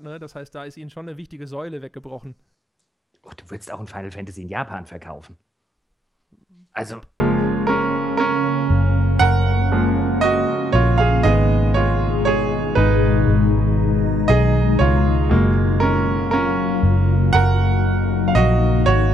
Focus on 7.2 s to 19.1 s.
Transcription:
Already playing: F#1 C#3 F3 G#3 A#3 C#4 F4 C#5
7.67 C#4 A#4
8.17 C#4 A#4
8.70 F#1
9.19 F#1 A#4 F#5
9.72 F3 G#3 A#3
10.21 F#4 D#5
10.73 A#1 F4 C#5
10.98 G#4 F5
11.23 G#1 B2 D#3 G#3 B3 D#4 G#4 D#5
11.74 F4 C#5
12.25 G#4 C#5
12.75 G#1 D#4 B4
13.28 G#1 A#5
14.28 B1 G#4 D#5
14.79 C#2 F4 C#5
15.30 F#1 C#3 F#3 G#3 A#3 F4
15.80 C#4 A#4
16.31 C#4 A#4
16.83 F#1
17.33 F#1 D#4 A#4 F#5
18.28 F5
18.35 A#1 F#4 D#5
18.86 G#1 F#4 C#5

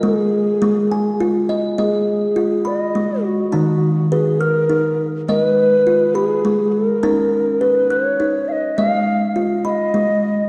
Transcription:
Already playing: D#5
0.03 G#3 G#4
0.62 G#3
0.91 G#5
1.20 F4
1.49 D#5
1.78 G#3 G#4 D#5
2.36 F4
2.65 D#5 B5
2.95 G#3
3.24 F#4
3.52 D#3 D#4 A#5
4.12 G#4 B4
4.40 A#4 F6
4.70 D#4
5.28 G#3 A#4 D#5
5.40 B4
5.87 F4
6.15 G4 B5
6.27 G#4
6.45 G#3
6.72 A#4
7.03 C#4 D#4 A#5
7.61 B4
7.90 C#5 F#6
8.20 D#4
8.48 D#5 F5
8.77 G#3 D#5 E5
8.89 F5
9.36 F4
9.65 D#5 B5
9.94 G#3

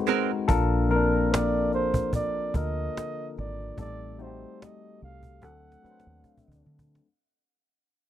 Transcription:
Already playing: G#3 C4 D#4 F#4 B4 C5
0.07 G#3 C4 F#4 A#4, cajon slap
0.31 cajon slap
0.48 A#1 A#3 D4 F4 A4 A#4, cajon bass
0.71 cajon slap
0.89 F3 A#3 C4 F4 A#4, cajon slap
0.96 D4
1.13 cajon slap
1.32 D5, cajon slap
1.54 cajon slap
1.73 C5, cajon slap
1.94 cajon bass, cajon slap
2.13 D5, cajon bass
2.39 cajon slap
2.54 D2 D3 A#3 F4 A4 A#4 D#5, cajon bass
2.78 cajon slap
2.97 cajon slap
3.37 G#1 D5, cajon slap
3.60 cajon slap
3.77 A1 G3 A3 C4 D#4 A4 D5, cajon bass
4.18 G3 A3 C4 D#4 F#4 C5, cajon slap
4.27 G4
4.42 cajon slap
4.62 D#5, cajon slap
4.82 cajon slap
5.01 C2 F5, cajon slap
5.23 cajon bass, cajon slap
5.41 D2 F#3 A3 C4 D4 A4 F#5, cajon bass, cajon slap
5.65 cajon slap
5.72 cajon slap
5.82 F#3 A3 C4 D4 B4, muted fingered electric bass stroke, cajon slap
5.86 cajon slap
5.91 C5
6.00 cajon slap
6.07 D#2
6.24 cajon bass, cajon slap
6.37 cajon bass
6.48 D2, cajon bass, cajon slap
6.65 D3, cajon slap
6.79 cajon bass
6.89 cajon slap
6.95 cajon slap

